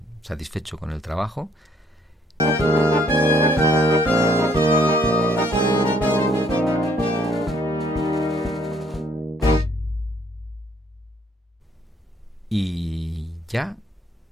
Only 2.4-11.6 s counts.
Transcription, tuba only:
2.40 2.51 D#2 loud
2.59 3.00 D#2 loud
3.08 3.49 D#2 loud
3.57 3.98 D#2 loud
4.06 4.46 A#1 loud
4.55 4.90 D#2 loud
5.03 5.44 A#1 loud
5.52 5.95 C2 loud
6.00 6.44 C2 loud
6.49 6.92 A#1 loud
6.98 7.41 A#1 medium
7.46 7.90 D#2 medium
7.95 8.38 D#2 medium
8.44 8.87 D#2 medium
8.93 9.36 D#2 medium
9.42 9.55 D#2 loud

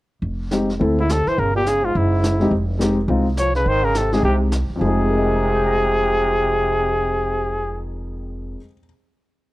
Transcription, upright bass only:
0.22 0.77 F1 medium
0.81 1.23 D2 medium
1.27 muted upright bass stroke soft
1.38 1.92 G1 medium
1.95 2.49 F#1 medium
2.51 3.06 F1 medium
3.08 3.63 C2 medium
3.66 4.20 G#1 medium
4.23 4.66 C2 medium
4.70 muted upright bass stroke soft
4.81 8.54 F1 medium

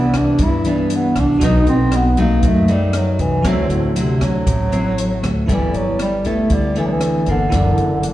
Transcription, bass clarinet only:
0.00 0.19 B3 medium
0.17 0.45 D4 medium
0.43 0.67 E4 loud
0.69 0.97 G3 medium
0.95 1.21 B3 medium
1.20 1.48 D4 loud
1.46 1.68 D#4 loud
1.69 1.98 C4 loud
1.96 2.19 B3 medium
2.20 2.49 A#3 loud
2.47 2.73 A3 medium
2.71 2.99 G3 loud
2.97 3.23 F#3 medium
3.21 3.50 E3 medium
3.49 3.72 F#3 loud
3.73 4.01 A2 medium
3.99 4.25 C3 medium
4.24 5.37 F#3 loud
5.51 5.78 E3 medium
5.77 6.00 F#3 medium
6.02 6.29 G3 loud
6.28 6.55 A3 medium
6.54 6.77 G3 medium
6.79 6.88 E3 medium
6.87 6.94 F#3 medium
6.92 7.28 E3 medium
7.30 8.13 D3 medium

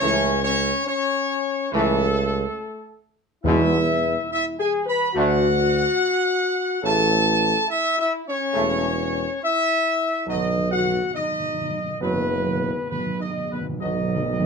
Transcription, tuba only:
0.02 0.72 C#2 loud
1.73 2.45 C#2 loud
3.44 4.16 E2 loud
5.15 5.86 D2 loud
6.84 7.55 A1 loud
8.55 9.27 E1 loud
10.28 10.99 B1 medium
12.01 12.74 F#1 medium
13.80 14.46 B1 medium

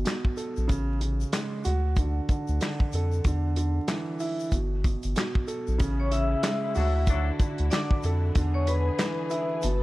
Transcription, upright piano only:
0.00 0.05 B2 medium
0.05 0.69 B2 medium
0.37 0.69 A4 medium
0.68 0.99 C#3 medium
1.01 1.65 C#3 medium
1.34 1.66 G#3 medium
1.65 3.24 F#4 loud
1.98 2.28 D3 medium
2.30 2.60 D3 medium
2.61 3.25 D3 medium
2.95 3.26 A4 medium
3.26 3.56 D3 medium
3.57 4.53 D3 medium
3.89 4.52 E3 medium
4.20 4.52 E4 medium
4.53 4.84 B2 medium
4.85 5.14 B2 medium
5.16 5.80 B2 medium
5.47 5.80 A4 medium
5.78 6.10 C#3 medium
6.11 6.76 C#3 medium
6.45 6.76 G#3 medium
6.75 8.35 F#4 loud
7.09 7.39 D3 medium
7.40 7.71 D3 medium
7.72 8.35 D3 medium
8.05 8.36 A4 medium
8.37 8.66 D3 medium
8.68 9.63 D3 medium
8.99 9.63 E3 medium
9.30 9.63 E4 medium
9.64 9.82 B2 medium

